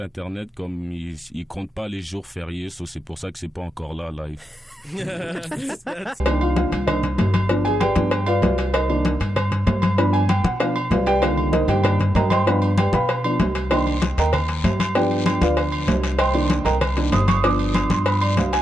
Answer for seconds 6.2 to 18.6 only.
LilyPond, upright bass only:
\new Staff \with { instrumentName = "Upright bass" } { \clef bass \time 4/4 \key c \minor \tempo 4 = 193 c,4. c,4. g,,4~ | g,,4. g,4. c,4~ | c,4. g,4. g,4~ | g,4. b,4. c,4~ |
c,4. g,4. g,4~ | g,4. b,4. c,4~ | c,4. ees,4. g,4~ | g,4. d,4. c,4~ |
c,4. c,4. g,,4~ | g,,4. g,4. c,4 | }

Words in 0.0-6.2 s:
internet, comme il, il compte pas les jours fériés, so c'est pour ça que c'est pas encore là, live. That's